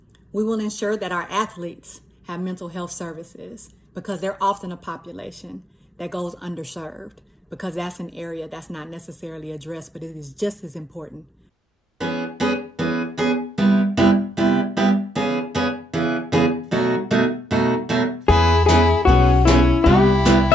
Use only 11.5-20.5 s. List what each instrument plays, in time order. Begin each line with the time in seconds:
12.00 steel-string acoustic guitar E3 B3 C#4 G#4
12.40 steel-string acoustic guitar E3 B3 C#4 G#4
12.79 steel-string acoustic guitar E3 B3 C#4 G#4
13.18 steel-string acoustic guitar E3 B3 C#4 G#4
13.58 steel-string acoustic guitar C3 G3 B3 E4 G4
13.97 steel-string acoustic guitar C3 G3 B3 E4 G4
14.37 steel-string acoustic guitar C3 G3 B3 E4 G4
14.77 steel-string acoustic guitar C3 G3 B3 E4 G4
15.15 steel-string acoustic guitar C#3 E3 B3 C#4 G#4
15.55 steel-string acoustic guitar C#3 E3 B3 C#4 G#4
15.93 steel-string acoustic guitar C#3 E3 B3 C#4 G#4
16.32 steel-string acoustic guitar C#3 E3 B3 C#4 G#4
16.71 steel-string acoustic guitar B2 F#3 A3 D#4 F#4
17.11 steel-string acoustic guitar B2 F#3 A3 D#4 F#4
17.51 steel-string acoustic guitar B2 F#3 A3 D#4 F#4
17.89 steel-string acoustic guitar B2 F#3 A3 D#4 F#4
18.29 upright bass E2, steel-string acoustic guitar E3 B3 C#4 G#4, fiddle E4, brush sweep, kick
18.67 steel-string acoustic guitar E3 B3 C#4 G#4, fiddle E4, snare, hi-hat pedal
19.05 upright bass B1, steel-string acoustic guitar E3 B3 C#4, fiddle C#4, hollow-body jazz guitar F#4, brush sweep, kick
19.09 steel-string acoustic guitar G#4
19.44 steel-string acoustic guitar E3 B3 C#4, fiddle C#4, hollow-body jazz guitar E4, snare, hi-hat pedal
19.48 steel-string acoustic guitar G#4
19.84 upright bass C2, steel-string acoustic guitar C3 G3 B3 E4 G4, fiddle E4, brush sweep, kick
20.25 steel-string acoustic guitar C3 G3 B3 E4 G4, snare, hi-hat pedal
20.51 electric slide guitar E5, snare